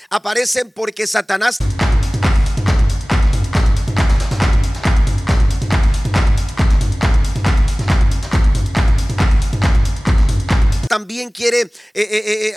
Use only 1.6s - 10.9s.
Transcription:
1.70 closed hi-hat
1.81 kick, snare, clap, closed hi-hat
1.92 closed hi-hat, mid tom
2.03 closed hi-hat, open hi-hat
2.14 closed hi-hat, mid tom
2.24 kick, clap, closed hi-hat, open hi-hat
2.36 closed hi-hat
2.46 closed hi-hat, open hi-hat
2.57 closed hi-hat, mid tom
2.68 kick, snare, clap, closed hi-hat
2.79 closed hi-hat, mid tom
2.89 closed hi-hat, open hi-hat
3.01 closed hi-hat
3.11 kick, clap, closed hi-hat
3.23 snare, closed hi-hat
3.33 closed hi-hat, mid tom, open hi-hat
3.44 closed hi-hat
3.55 kick, snare, clap, closed hi-hat
3.66 closed hi-hat, mid tom
3.77 closed hi-hat, open hi-hat
3.87 closed hi-hat, mid tom
3.98 kick, snare, clap, closed hi-hat
4.09 snare, closed hi-hat
4.20 snare, closed hi-hat, open hi-hat
4.31 snare, closed hi-hat, mid tom
4.42 kick, snare, clap, closed hi-hat
4.53 closed hi-hat, mid tom
4.63 closed hi-hat, open hi-hat
4.75 snare, closed hi-hat
4.85 kick, clap, closed hi-hat
4.96 closed hi-hat
5.07 closed hi-hat, mid tom, open hi-hat
5.18 closed hi-hat
5.29 kick, snare, clap, closed hi-hat
5.40 closed hi-hat, mid tom
5.50 closed hi-hat, open hi-hat
5.62 closed hi-hat, mid tom
5.72 kick, clap, closed hi-hat, open hi-hat
5.83 closed hi-hat
5.94 closed hi-hat, open hi-hat
6.05 closed hi-hat, mid tom
6.15 kick, snare, clap, closed hi-hat
6.27 closed hi-hat, mid tom
6.37 closed hi-hat, open hi-hat
6.49 closed hi-hat
6.59 kick, clap, closed hi-hat
6.70 snare, closed hi-hat
6.80 closed hi-hat, mid tom, open hi-hat
6.92 closed hi-hat
7.02 kick, snare, clap, closed hi-hat
7.14 closed hi-hat, mid tom
7.25 closed hi-hat, open hi-hat
7.35 closed hi-hat, mid tom
7.46 kick, clap, closed hi-hat
7.57 closed hi-hat
7.68 closed hi-hat, open hi-hat
7.79 snare, closed hi-hat, mid tom
7.90 kick, snare, clap, closed hi-hat
8.01 closed hi-hat, mid tom
8.11 closed hi-hat, open hi-hat
8.22 snare, closed hi-hat
8.33 kick, clap, closed hi-hat
8.44 closed hi-hat
8.55 closed hi-hat, mid tom, open hi-hat
8.66 closed hi-hat
8.76 kick, snare, clap, closed hi-hat
8.88 closed hi-hat, mid tom
8.98 closed hi-hat, open hi-hat
9.10 closed hi-hat, mid tom
9.20 kick, clap, closed hi-hat, open hi-hat
9.31 closed hi-hat
9.42 closed hi-hat, open hi-hat
9.53 closed hi-hat, mid tom
9.63 kick, snare, clap, closed hi-hat
9.75 closed hi-hat, mid tom
9.85 closed hi-hat, open hi-hat
9.96 closed hi-hat
10.07 kick, clap, closed hi-hat
10.18 snare, closed hi-hat
10.28 closed hi-hat, mid tom, open hi-hat
10.40 closed hi-hat
10.50 kick, snare, clap, closed hi-hat
10.62 closed hi-hat, mid tom
10.72 closed hi-hat, open hi-hat
10.83 closed hi-hat, mid tom

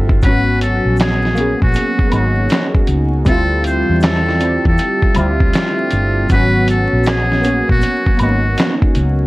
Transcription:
Already playing: G1 D3 G3 A3 C4 D4 E4 F#4 A4 E5
0.09 kick
0.22 G#1 F#3 B3 B4, kick, closed hi-hat, shaker
0.26 C#4 F#4
0.61 A4, closed hi-hat, shaker
0.85 A#1
0.97 G#4, closed hi-hat, shaker
1.01 snare, clap
1.25 snare
1.35 A#3 B3 C#4, closed hi-hat, shaker
1.41 G#4
1.62 A#1 F#4, kick
1.74 closed hi-hat, shaker
1.99 muted fingered electric bass stroke, kick
2.07 A#3 B3
2.11 G#1 C#4 D#4 F#4, closed hi-hat, high woodblock, shaker
2.49 snare, clap, closed hi-hat, shaker
2.75 kick
2.87 C#2, closed hi-hat, shaker
3.25 D2 D3 G3 A3 C4 D4 G4 A4 E5, kick, closed hi-hat, shaker
3.29 E4 F4
3.64 C5, closed hi-hat, shaker
3.89 E2
4.01 A4, snare, clap, closed hi-hat, shaker
4.28 snare
4.40 G3 C4 E4, closed hi-hat, shaker
4.45 G4
4.65 E2 A4, kick
4.78 closed hi-hat, shaker
5.03 muted fingered electric bass stroke, kick
5.14 D2 G3 C4 E5, closed hi-hat, high woodblock, shaker
5.19 F4 G4
5.40 kick
5.53 snare, clap, closed hi-hat, shaker
5.90 G1, closed hi-hat, shaker
6.29 G#1 F#3 B3 C#4 F#4 B4, kick, closed hi-hat, shaker
6.34 C#4 F#4
6.68 A4, closed hi-hat, shaker
6.93 A#1
7.04 snare, closed hi-hat, shaker
7.08 G#4, clap
7.32 snare
7.41 A#3 B3 C#4, closed hi-hat, shaker
7.47 F#4
7.69 A#1 F#4, kick
7.81 closed hi-hat, shaker
8.06 muted fingered electric bass stroke, kick
8.17 G#1 A#3 B3, closed hi-hat, high woodblock, shaker
8.21 C#4 D#4 F#4
8.57 snare, clap, closed hi-hat, shaker
8.82 kick
8.95 C#2, closed hi-hat, shaker

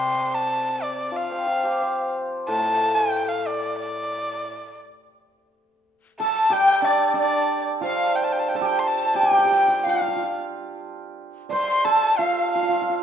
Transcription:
Already playing: C3 G3 C6
0.34 A5
0.83 D5
1.12 F3
1.17 F5
1.32 C4
1.47 F4
1.63 G4
1.82 C5
2.48 A2 A5
2.95 G5
3.29 F5
3.47 D5
3.80 D5
6.20 A4 A5
6.50 G3 G4 G5
6.82 D4 D5
7.14 D4
7.18 D5
7.81 F3 F4 F5
8.16 G5
8.24 A5
8.32 G5
8.39 A5
8.49 G5
8.55 A4 A5
8.61 G4 G5
8.66 G5
8.79 A5 C6
8.88 A5
9.14 G3 G4 G5
9.20 G4 G5
9.31 G4
9.39 G4
9.45 G4
9.52 G4
9.68 G4
9.84 F4 F5
9.89 F5
9.93 F4
10.01 F4
10.08 F4
10.16 F4
10.23 F4
11.49 C5 D5 C6
11.54 C6
11.84 A4 A5
12.18 F4 F5
12.52 F4 F5
12.62 F4
12.69 F4
12.74 F4
12.82 F4
12.90 F4

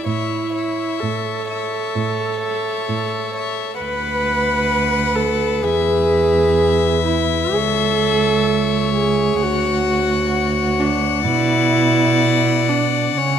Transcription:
0.06 A2 E4 C#5 E5
0.55 C#5 E5
1.01 A2 A4
1.49 C#5 E5
1.96 A2
2.41 C#5 E5
2.89 A2
3.34 C#5 E5
3.79 D2 B4 F#5
5.16 A4
5.62 E2 G#4 E5
7.05 E4
7.55 C#2 A4 C#5
8.95 G#4
9.41 D2 F#4 F#5
10.79 D4
11.26 B2 E4 D5
12.69 D4
13.17 C#3 C#4 C#5

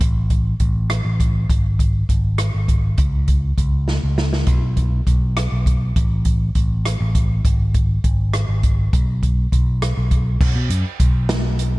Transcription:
0.00 A1, kick, closed hi-hat
0.30 kick, closed hi-hat
0.60 A1, kick, closed hi-hat
0.90 cross-stick, closed hi-hat
1.05 A1
1.20 kick, closed hi-hat
1.49 G#1, kick, closed hi-hat
1.79 kick, closed hi-hat
2.09 G#1, kick, closed hi-hat
2.38 cross-stick, closed hi-hat
2.55 G#1
2.68 kick, closed hi-hat
2.98 C#2, kick, closed hi-hat
3.28 kick, closed hi-hat
3.58 C#2, kick, closed hi-hat
3.88 snare
4.03 C#2
4.18 snare
4.33 snare
4.47 B1, kick, closed hi-hat
4.77 kick, closed hi-hat
5.07 B1, kick, closed hi-hat
5.37 cross-stick, closed hi-hat
5.52 B1
5.66 kick, closed hi-hat
5.96 A1, kick, closed hi-hat
6.25 kick, closed hi-hat
6.55 A1, kick, closed hi-hat
6.85 cross-stick, closed hi-hat
7.01 A1
7.15 kick, closed hi-hat
7.45 G#1, kick, closed hi-hat
7.74 kick, closed hi-hat
8.04 G#1, kick, closed hi-hat
8.34 cross-stick, closed hi-hat
8.49 G#1
8.63 kick, closed hi-hat
8.93 B1, kick, closed hi-hat
9.23 kick, closed hi-hat
9.52 B1, kick, closed hi-hat
9.82 cross-stick, closed hi-hat
9.97 B1
10.11 kick, closed hi-hat
10.41 B1, kick, crash
10.55 B2
10.69 F#2, closed hi-hat
11.00 B1, kick, closed hi-hat
11.29 snare, closed hi-hat
11.59 closed hi-hat

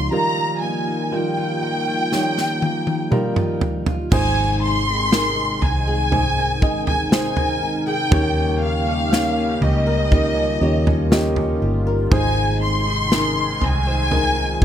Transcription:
Already playing: F3 G#3 C#4 D#4 F4 C#5 D#5 C6
0.11 D#3 G3 A#3 D#4 F4 A#4 A#5
0.37 D#4
0.62 A#3 G#5
0.87 D#4
1.11 G3 A#3 D#4 F4 A#4 G5
1.37 F4
1.62 D#4
1.87 F4
2.12 D#3 G3 D#4 F4 C#5, snare
2.37 D#4, snare
2.62 A#3, high tom
2.87 D#4, high tom
3.11 G3 A#3 D#4 F4 A#4, mid tom
3.36 F4, mid tom
3.61 D#4, floor tom
3.86 F4, floor tom
4.11 G#1 G#2 C3 D#3 G#3 D#4 G#4 C5 G#5, kick, floor tom, crash
4.37 C4
4.62 D#4 C6
4.87 C4
5.11 D#4 G#4 A#4, snare
5.37 C4
5.62 C2 D#4 G#5, floor tom
5.87 G#4
6.11 G#2 D#4 G#4 A#4 C5, floor tom
6.37 C4
6.61 G#1 D#4 G#4 D#5, kick
6.87 C4 G#5, floor tom
7.12 D#4 G#4 C5 G#5, snare
7.37 C4, floor tom
7.62 D#4
7.87 G#4 G5
8.11 D#2 C#3 D#3 G3 A#3 C#4 D#4 G4 C#5, kick, floor tom
8.37 C#4
8.62 G4 F5
8.87 C#4
9.12 A#3 C#4 D#4 G4 C#5, snare
9.37 C#4
9.61 C#2 G4 D#5, floor tom
9.87 A#4
10.11 D#3 A#3 C#4 D#4 F4 G4 A#4, kick, floor tom
10.36 C#4
10.61 D#2 A#3 C#4 D#4 G4 C#5
10.86 C#4, floor tom
11.11 A#3 C#4 D#4 G4 D#5, snare
11.36 C#4, floor tom
11.62 G1 G4
11.87 A#4
12.11 G#1 G#2 C3 D#3 G#3 D#4 G#4 C5 G#5, kick, floor tom
12.37 D#4
12.62 C4 C6
12.87 D#4
13.11 C4 D#4 G#4 A#4, snare
13.37 D#4
13.61 C2 C4 G#5, floor tom
13.87 C5
14.11 G#3 D#4 F4 G#4 A#4, floor tom
14.37 D#4

